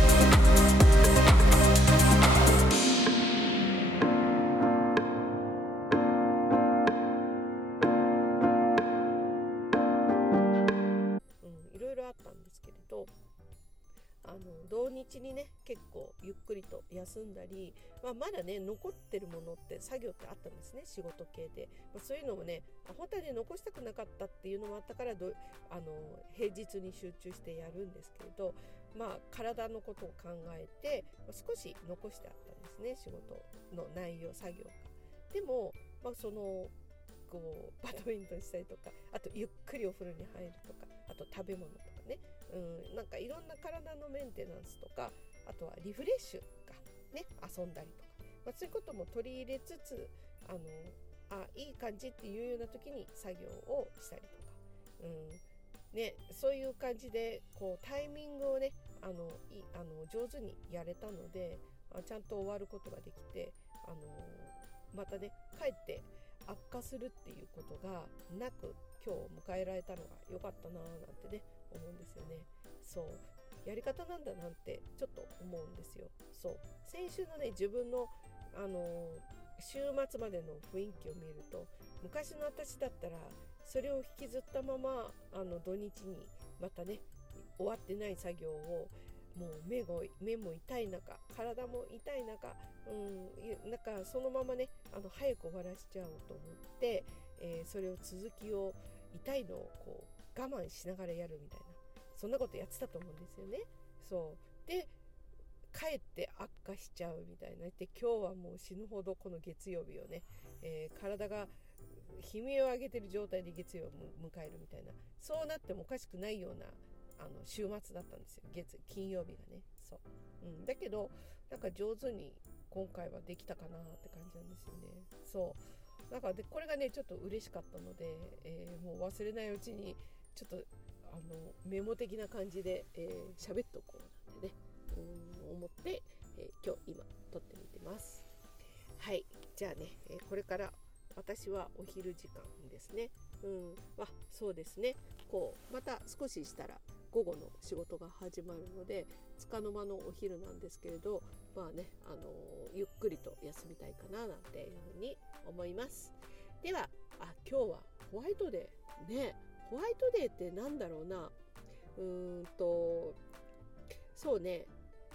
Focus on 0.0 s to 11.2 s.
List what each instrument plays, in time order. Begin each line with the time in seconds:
Already playing: analog synth bass C2, grand piano G3 C4 D#4 G4, supersaw synth G3 C4 D#4 C5 D#5
0.09 open hi-hat, shaker
0.20 grand piano G3 C4 D#4 G4, closed hi-hat, shaker
0.32 kick, clap, closed hi-hat, ride, shaker
0.45 analog synth bass C2, supersaw synth G3 C4 D#4 C5 D#5, closed hi-hat, shaker
0.57 open hi-hat, shaker
0.68 closed hi-hat, shaker
0.79 grand piano G3 C4 D#4 G4, supersaw synth G3 C4 D#4 C5 D#5, kick, closed hi-hat, ride, shaker
0.92 closed hi-hat, shaker
1.04 cross-stick, open hi-hat, shaker
1.16 analog synth bass C2, supersaw synth G3 C4 D#4 C5 D#5, closed hi-hat, shaker
1.28 kick, clap, closed hi-hat, ride, shaker
1.40 cross-stick, closed hi-hat, shaker
1.51 analog synth bass C2, supersaw synth G3 C4 D#4 C5 D#5, clap, open hi-hat, shaker
1.64 closed hi-hat, shaker
1.76 closed hi-hat, ride, shaker
1.87 analog synth bass C2, supersaw synth G3 C4 D#4 C5 D#5, closed hi-hat, shaker
1.99 analog synth bass C2, supersaw synth G3 C4 D#4 C5 G5, open hi-hat, shaker
2.11 grand piano G3 C4 D#4 G4, closed hi-hat, shaker
2.23 clap, closed hi-hat, ride, shaker
2.35 analog synth bass C2, supersaw synth G3 C4 D#4 C5 F5, closed hi-hat, shaker
2.46 grand piano G3 C4 D#4 A4, open hi-hat, shaker
2.59 closed hi-hat, shaker
2.70 grand piano A#3 C4 D4 F4, crash, downlifter
3.06 cross-stick
4.01 grand piano A#3 C4 D4 F4, cross-stick
4.60 grand piano A#3 C4 D4 F4
4.97 cross-stick
5.91 grand piano A#3 C4 D4 F4, cross-stick
6.50 grand piano A#3 C4 D4 F4
6.87 cross-stick
7.81 grand piano A#3 C4 D4 F4, cross-stick
8.41 grand piano A#3 C4 D4 F4
8.78 cross-stick
9.73 grand piano A#3 C4 D4 F4, cross-stick
10.08 grand piano A#3 C4 D4 G4
10.31 grand piano G3 A#3 D4 G4
10.68 cross-stick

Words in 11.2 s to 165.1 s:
うん、いろいろあったんですけれどあの土日にね結構ゆっくりと休んだり、まあ、まだね残ってるものって作業ってあったんですね仕事系で、まあ、そういうのもね本当はね残したくなかったっていうのもあったからどあの平日に集中してやるんですけれど、まあ、体のことを考えて、ま、少し残してあったんですね仕事の内容作業が。でも、まあ、そのこうバドミントンしたりとかあとゆっくりお風呂に入るとかあと食べ物とかね、うん、なんかいろんな体のメンテナンスとかあとはリフレッシュがね遊んだりとか、まあ、そういうことも取り入れつつあのあいい感じっていうような時に作業をしたりとか、うん。ね、そういう感じでこうタイミングをねあのいあの上手にやれたのであちゃんと終わることができてあのまたね帰って悪化するっていうことがなく今日迎えられたのが良かったなーなんてね思うんですよね。そう。やり方なんだなんてちょっと思うんですよ。そう。先週のね自分のあの週末までの雰囲気を見ると昔の私だったらそれを引きずったままあの土日にまたね終わってない作業をもう目が目も痛い中体も痛い中、うん、なんかそのままねあの早く終わらしちゃおうと思って、えー、それを続きを痛いのをこう我慢しながらやるみたいなそんなことやってたと思うんですよね。そう。でかえって悪化しちゃうみたいな。で今日はもう死ぬほどこの月曜日をね、えー、体が悲鳴を上げてる状態で月曜を迎えるみたいな。そうなってもおかしくないようなあの週末だったんですよ。月金曜日がね。そう、うん、だけどなんか上手に今回はできたかなって感じなんですよね。そう。だからでこれがねちょっと嬉しかったので、えー、もう忘れないうちにちょっとあのメモ的な感じで喋、えー、っとこうなんでねうん思って、えー、今日今撮ってみてます。はい。じゃあね、えこれから私はお昼時間ですね。うん。あそうですね。こうまた少ししたら午後の仕事が始まるので束の間のお昼なんですけれどまあね、あのー、ゆっくりと休みたいかななんていうふうに思います。ではあ今日はホワイトデー。ねホワイトデーって何だろうな。うーんとそうね。